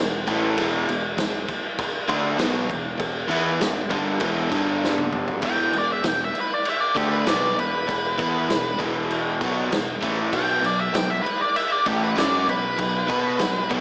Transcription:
Already playing: E1
0.00 E2 B2
0.27 A1 A2 E3 A3, kick, crash
0.57 E1 E2 B2 E3, kick, crash
0.88 E1 E2 B2, crash
1.18 E1 E2 B2, snare, crash
1.48 muted picked electric bass stroke, muted overdriven electric guitar stroke, kick, crash
1.78 kick, crash
2.08 D2 D3 A3 D4, kick, crash
2.38 B1 B2 F#3 B3, snare, crash
2.68 E1 E2 B2, kick, crash
2.97 E1 E2 B2, kick, crash
3.28 E2 E3 B3 E4, crash
3.60 E1 E2 B2, snare, crash
3.90 G1 G2 D3 G3, kick, crash
4.20 E1 E2 B2 E3, kick, crash
4.50 G1 G2 D3 G3, kick, crash
4.84 snare
4.98 high tom
5.12 mid tom
5.28 floor tom
5.42 E1 E2 B2 E3 G5, kick, crash
5.73 E1 E2 B2, crash
5.78 D5
5.92 E5
6.04 E1 E2 B2, snare, crash
6.08 G5
6.24 E5
6.35 muted overdriven electric guitar stroke, muted picked electric bass stroke, crash
6.40 B4
6.54 D5
6.65 E5, crash
6.80 D5
6.95 D2 D3 A3 D4 G4, kick, crash
7.12 B4
7.25 B1 B2 F#3 B3 D5, snare, crash
7.55 E1 E2 B2, crash
7.59 B4
7.87 E1 E2 B2, kick, crash
8.18 E2 E3 B3 E4, kick, crash
8.48 E1 E2 B2, snare, crash
8.78 E1 E2 B2 E3, kick, crash
9.11 crash
9.40 B1 B2 F#3 B3, kick, crash
9.70 E1 E2 B2, snare, crash
10.01 A1 A2 E3 A3, kick, crash
10.32 B1 B2 F#3 B3 G5, kick, crash
10.61 B1 B2 F#3, crash
10.66 D5
10.80 E5
10.93 B1 B2 F#3 G5, snare, crash
11.10 E5
11.23 B4, muted picked electric bass stroke, muted overdriven electric guitar stroke, crash
11.41 D5
11.56 E5, crash
11.72 D5
11.86 A1 A2 E3 A3 G4, kick, crash
12.03 B4
12.16 F#2 F#3 C#4 F#4 D5, snare, crash
12.47 B1 B2 F#3 B4, crash
12.78 B1 B2 F#3, kick, crash
13.08 B2 B3 F#4 B4, kick, crash
13.38 B1 B2 F#3, snare, crash
13.69 B1 B2 F#3 B3, kick, crash

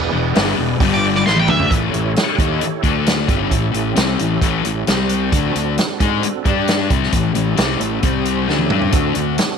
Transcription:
Already playing: E1 E4 G#4 B4 D5
0.13 E1 E2 B2
0.34 G1 G2 D3 G3, snare, open hi-hat
0.58 E1 E2 B2
0.79 G1 G2 D3 G3 D4 G4 D5 G5, kick, open hi-hat
0.94 D6
1.15 D6, snare
1.25 A1 A2 E3 A3 E4 G#4 B4 D5 C6, snare
1.36 G5, high tom
1.48 D2 D3 A3 D4 E5, mid tom
1.59 floor tom
1.70 A1 A2 E3 A3 F4 G#4 A#4 D5, kick, closed hi-hat
1.87 E4 G4 A4 C#5
1.93 A1 A2 E3, closed hi-hat
2.16 snare, closed hi-hat
2.38 D#2 D#3 A#3 D#4, kick, closed hi-hat
2.61 muted distorted electric guitar stroke, muted fingered electric bass stroke, closed hi-hat
2.83 D2 D3 A3 D4 A4 D5, kick, closed hi-hat
3.06 snare, closed hi-hat
3.27 G1 G2 D3 G3 C#4 E4 G4 A4, kick, closed hi-hat
3.50 A1 A2 E3, kick, closed hi-hat
3.72 A1 A2 E3, closed hi-hat
3.96 C2 C3 G3 C4, snare, closed hi-hat
4.19 A1 A2 E3, closed hi-hat
4.42 A1 A2 E3 A3, kick, closed hi-hat
4.64 A1 A2 E3, closed hi-hat
4.87 C2 C3 G3 C4 G4 C5, snare, closed hi-hat
5.09 closed hi-hat
5.32 D2 D3 A3 C4 D4 F#4 A4, kick, closed hi-hat
5.55 D2 D3 A3, closed hi-hat
5.78 snare, closed hi-hat
6.00 G#2 G#3 D#4 G#4, kick, closed hi-hat
6.23 muted fingered electric bass stroke, muted distorted electric guitar stroke, closed hi-hat
6.45 G2 G3 D4 G4 D5, kick, closed hi-hat
6.68 snare, closed hi-hat
6.90 C2 C3 G3 C4, kick, closed hi-hat
7.03 snare
7.12 A1 A2 E3 C#4 E4 G4 A4, kick, closed hi-hat
7.35 A1 A2 E3, closed hi-hat
7.56 C2 C3 G3 C4, snare, closed hi-hat
7.79 A1 A2 E3, closed hi-hat
8.03 C2 C3 G3 C4 G4 C5, kick, closed hi-hat
8.25 closed hi-hat
8.47 D2 D3 A3 C#4 D4 E4 G4 A4, snare
8.59 high tom
8.70 G2 G3 D4 G4, mid tom
8.82 floor tom
8.91 D2 D3 A3 C4 D4 F#4 A4, kick, closed hi-hat
9.15 D2 D3 A3, closed hi-hat
9.38 snare, closed hi-hat

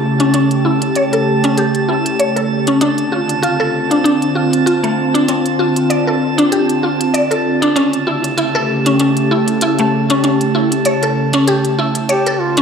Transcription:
Already playing: C#3 A3 G4 A5
0.20 C#4, closed hi-hat
0.34 C#4, closed hi-hat
0.51 closed hi-hat
0.65 E4
0.82 closed hi-hat
0.95 C#5, closed hi-hat
1.13 A4, closed hi-hat
1.44 C#4, closed hi-hat
1.58 G4, closed hi-hat
1.75 closed hi-hat
1.88 E4
2.06 closed hi-hat
2.19 C#5, closed hi-hat
2.36 A4, closed hi-hat
2.67 C#4, closed hi-hat
2.81 D3 C4 D4 F4, closed hi-hat
2.98 closed hi-hat
3.12 F4
3.29 closed hi-hat
3.42 F4, closed hi-hat
3.60 A4
3.91 D4, closed hi-hat
4.04 D4, closed hi-hat
4.22 closed hi-hat
4.35 F4
4.53 closed hi-hat
4.66 F4, closed hi-hat
4.83 A3, closed hi-hat
5.14 D4, closed hi-hat
5.28 C4, closed hi-hat
5.46 closed hi-hat
5.59 F4
5.76 closed hi-hat
5.90 D5, closed hi-hat
6.07 A4
6.38 D4, closed hi-hat
6.52 G4, closed hi-hat
6.69 closed hi-hat
6.83 F4
7.01 closed hi-hat
7.14 D5, closed hi-hat
7.31 A4, closed hi-hat
7.62 D4, closed hi-hat
7.76 C#3 A3 C#4 G4, closed hi-hat
7.93 closed hi-hat
8.07 E4
8.24 closed hi-hat
8.37 E4, closed hi-hat
8.55 A4
8.86 C#4, closed hi-hat
9.00 C#4, closed hi-hat
9.17 closed hi-hat
9.31 E4
9.48 closed hi-hat
9.61 E4, closed hi-hat
9.79 A3, closed hi-hat
10.10 C#4, closed hi-hat
10.24 C#4, closed hi-hat
10.41 closed hi-hat
10.55 E4
10.72 closed hi-hat
10.85 C#5, closed hi-hat
11.03 A4, closed hi-hat
11.33 C#4, closed hi-hat
11.48 G4, closed hi-hat
11.65 closed hi-hat
11.79 E4
11.95 closed hi-hat
12.09 G4 C#5, closed hi-hat
12.26 A4, closed hi-hat
12.33 G4
12.40 F4
12.57 C#4, closed hi-hat

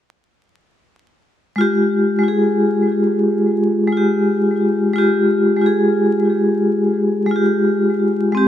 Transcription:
1.56 G#3 F4
1.61 G4
2.19 G#3
2.24 F4
2.28 G#4
3.88 G#3
3.92 F4
3.97 G4
4.93 G#3 F4
4.98 G4
5.56 G#3
5.61 F4
5.66 G#4
7.26 G#3
7.31 F4
7.36 G4
8.32 G#3 C4
8.37 G4

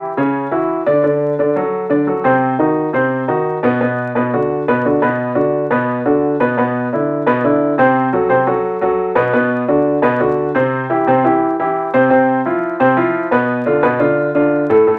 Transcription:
Already playing: E3 E4 G4
0.17 C#3 C#4 C#5
0.51 E3 E4 F#4
0.86 D3 D4 D5
1.04 D3 D4 D5
1.39 D3 D4 D5
1.56 F#3 F#4 A4
1.90 D3 D4 D5
2.07 F#3 F#4 A4
2.24 C3 C4 C5
2.59 D#3 D#4 F#4
2.93 C3 C4 C5
3.28 D#3 D#4 F#4
3.63 B2 B3 B4
3.81 B2 B3 B4
4.15 B2 B3 B4
4.33 D3 D4 F#4
4.68 B2 B3 B4
4.85 D3 D4 F#4
5.02 B2 B3 B4
5.35 D3 D4 F#4
5.71 B2 B3 B4
6.05 D3 D4 F#4
6.40 B2 B3 B4
6.57 B2 B3 B4
6.93 D3 D4 E4
7.27 B2 B3 B4
7.44 D3 D4 E4
7.78 C3 C4 C5
8.13 F#3 F#4 A4
8.29 C3 C4 C5
8.47 F#3 F#4 A4
8.81 F#3 F#4 A4
9.15 B2 B3 B4
9.33 B2 B3 B4
9.68 D3 D4 F#4
10.02 B2 B3 B4
10.20 D3 D4 F#4
10.55 C3 C4 C5
10.90 E3 E4 G4
11.07 C3 C4 C5
11.24 E3 E4 G4
11.60 E3 E4 G4
11.94 C3 C4 C5
12.10 C3 C4 C5
12.45 F3 E4 F4
12.80 C3 C4 C5
12.97 F3 E4 F4
13.31 B2 B3 B4
13.66 D3 D4 F4
13.83 B2 B3 B4
13.99 D3 D4 F4
14.35 D3 D4 F4
14.70 A2 A3 A4
14.87 A2 A3 A4

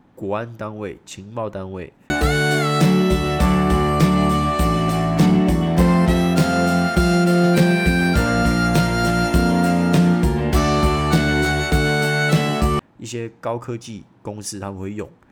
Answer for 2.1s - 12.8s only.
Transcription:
Already playing: D3 D4 F#4 A4 D5 F#5
2.10 A3
2.21 D3 A3 D4 F#4 D5 F#5, kick, open hi-hat, shaker
2.36 A3 D4 F#4
2.50 D3 A3 D4 F#4 D5, open hi-hat, shaker
2.65 E5
2.80 D3 F#3 A3 D4 F#4 D5 E5, snare, open hi-hat, shaker
2.95 A3 D4 F#4
3.10 D2 A3 D4 F#4 D5, muted clean electric guitar stroke, kick, open hi-hat, shaker
3.24 A3 D4 F#4
3.39 D2 D3 F#3 A3 D4 F#4 A4 D5, kick, open hi-hat, shaker
3.69 D2 D3 A3 D4 F#4 D5, kick, open hi-hat, shaker
3.98 D3 F#3 A3 D4 F#4 D5, snare, open hi-hat, shaker
4.14 A3 D4 F#4
4.27 D3 A3 D4 F#4 D5, open hi-hat, shaker
4.32 A3 D4
4.42 A3 D4 F#4
4.59 A1 A3 D4 F#4 D5, kick, open hi-hat, shaker
4.72 A3 D4 F#4
4.87 D3 A3 D4 F#4 D5, open hi-hat, shaker
5.17 D3 F#3 A3 D4 F#4 D5, snare, open hi-hat, shaker
5.31 A3 D4 F#4
5.47 E2 A3 D4 F#4 D5, muted clean electric guitar stroke, kick, open hi-hat, shaker
5.61 A3 D4 F#4
5.76 F2 F3 G3 A3 C4 F4 G4 A4 C5, kick, open hi-hat, shaker
6.06 F2 F3 A3 C4 F4 G4 C5 E5, kick, open hi-hat, shaker
6.35 F3 G3 A3 C4 F4 C5 F5, snare, open hi-hat, shaker
6.40 G4
6.51 A3 C4 G4
6.65 F3 A3 C4 F4 C5, open hi-hat, shaker
6.70 G4
6.81 A3 C4 G4
6.95 F3 G3 A3 F4 C5 F5, kick, open hi-hat, shaker
7.11 A3 C4 G4
7.26 F3 A3 C4 F4 C5 F5, open hi-hat, shaker
7.30 G4
7.43 snare
7.54 F3 G3 A3 C4 F4 G4 C5 G5, snare, open hi-hat, shaker
7.70 A3 C4 G4
7.85 F2 A3 F4 C5, muted clean electric guitar stroke, kick, open hi-hat, shaker
7.99 A3 C4 G4
8.15 A#1 A#2 F3 A#3 D4 F4 A#4 D5 F5, kick, open hi-hat, shaker
8.44 A#1 F3 A#3 D4 F4 A#4, kick, open hi-hat, shaker
8.74 A#2 F3 A#3 D4 F4 A#4, snare, open hi-hat, shaker
8.88 A#3 D4 F4
9.02 F3 A#3 D4 F4 A#4, snare, open hi-hat, shaker
9.18 A#3 D4 F4
9.34 F2 A#3 D4 F4 A#4, kick, open hi-hat, shaker
9.49 A#3 D4 F4
9.62 F3 A#3 D4 F4 A#4, open hi-hat, shaker
9.92 A#2 F3 A#3 D4 F4 A#4, snare, open hi-hat, shaker
10.07 A#3 D4 F4
10.22 D2 A#3 D4 F4 A#4, muted clean electric guitar stroke, kick, open hi-hat, shaker
10.37 A#3 D4 F4
10.52 D2 D3 A3 D4 F#4 A4 D5, kick, crash, shaker
10.82 D2 D3 A3 D4 F#4 A4, kick, open hi-hat, shaker
11.12 D3 A3 D4 F#4 A4 F#5, snare, open hi-hat, shaker
11.27 A3 D4 F#4
11.41 D3 A3 D4 F#4 A4, snare, open hi-hat, shaker
11.55 A3 D4 F#4
11.72 D3 A3 D4 F#4 A4 F#5, kick, open hi-hat, shaker
11.85 A3 D4 F#4
12.01 D3 A3 D4 F#4 A4, open hi-hat, shaker
12.31 D3 A3 D4 F#4 A4 E5, snare, open hi-hat, shaker
12.45 A3 D4 F#4
12.61 D2 D4 F#4 A4 D5, muted clean electric guitar stroke, kick, open hi-hat, shaker
12.76 F#4

